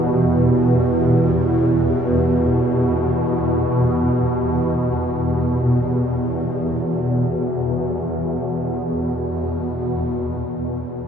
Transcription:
Already playing: synth drone E2 B2, analog synth pad E3 B3 E4 G4
10.17 synth drone E2 B2

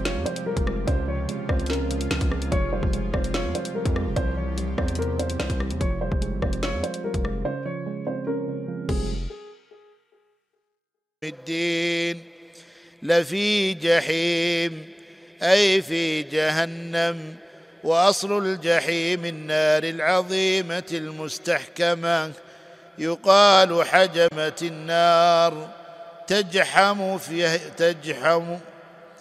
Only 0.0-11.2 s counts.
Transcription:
Already playing: 808-style bass F1, ambient pad C3 F3 F4 G4, synth keys F3 G3 G#3 C4
0.05 synth keys F4, grand piano C#5, snare
0.16 808-style bass F2
0.26 synth keys F3, grand piano C5, closed hi-hat
0.36 closed hi-hat
0.46 synth keys G3, grand piano A#4
0.57 808-style bass F1, kick, closed hi-hat
0.67 synth keys G#3, cross-stick
0.87 808-style bass C#2, synth keys C#3, ambient pad C#3 G#4, grand piano C5, kick, closed hi-hat
1.08 synth keys F3, grand piano C#5
1.29 synth keys G#3, closed hi-hat
1.49 808-style bass C#2, synth keys C4, grand piano C5, kick, cross-stick
1.60 closed hi-hat
1.66 synth keys C#4, grand piano A#4, snare, closed hi-hat
1.73 closed hi-hat
1.90 synth keys C#3, closed hi-hat
2.01 closed hi-hat
2.11 808-style bass C#2, synth keys F3, snare
2.21 808-style bass C#2, kick, closed hi-hat
2.32 synth keys G#3, cross-stick
2.42 closed hi-hat
2.52 808-style bass F1, ambient pad C3 F3 G4, synth keys F3, grand piano C#5, kick, closed hi-hat
2.73 synth keys G3, grand piano C5
2.83 808-style bass F1, kick
2.93 synth keys G#3, closed hi-hat
3.13 808-style bass F1, synth keys C4, grand piano C5, kick, cross-stick
3.24 closed hi-hat
3.34 synth keys F4, grand piano C#5, snare
3.44 808-style bass F2
3.55 synth keys F3, grand piano C5, closed hi-hat
3.65 closed hi-hat
3.75 synth keys G3, grand piano A#4
3.85 808-style bass F2, kick, closed hi-hat
3.96 synth keys G#3, cross-stick
4.06 808-style bass E1
4.16 808-style bass C2, ambient pad C3 G3 E4, synth keys C3, grand piano C5, kick, closed hi-hat
4.37 synth keys E3, grand piano C#5
4.57 synth keys G3, closed hi-hat
4.78 808-style bass E2, synth keys C4, grand piano C5, kick, cross-stick
4.88 closed hi-hat
4.95 grand piano A#4, synth keys C5, closed hi-hat
5.02 closed hi-hat
5.19 synth keys C3, grand piano C5, closed hi-hat
5.30 closed hi-hat
5.39 808-style bass C2, synth keys E3, grand piano C5, snare
5.50 808-style bass C2, kick, closed hi-hat
5.60 synth keys G3, cross-stick
5.70 808-style bass E2, closed hi-hat
5.80 808-style bass F1, synth keys F3, grand piano C#5, kick, closed hi-hat
6.01 synth keys G3, grand piano C5
6.12 808-style bass F1, kick
6.22 synth keys G#3, closed hi-hat
6.32 808-style bass G#1
6.42 808-style bass F1, synth keys C4, grand piano C5, kick, cross-stick
6.53 closed hi-hat
6.63 synth keys F4, grand piano C#5, snare
6.73 808-style bass F2
6.83 synth keys F3, grand piano C5, closed hi-hat
6.94 closed hi-hat
7.04 synth keys G3, grand piano A#4
7.14 808-style bass F1, kick, closed hi-hat
7.24 synth keys G#3, cross-stick
7.45 synth keys C#3, grand piano C5
7.65 synth keys F3, grand piano C#5
7.86 synth keys G#3
8.07 synth keys C4, grand piano C5
8.27 synth keys C#4, grand piano A#4
8.48 synth keys C#3
8.68 synth keys F3
8.89 808-style bass F1, synth keys F3 G3 G#3 C4, grand piano G#4, kick, closed hi-hat, crash

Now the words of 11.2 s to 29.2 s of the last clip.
الدين. لفي جحيم أي في جهنم وأصل الجحيم النار العظيمة المستحكمة يقال حجمت النار تجحم فيها تجحم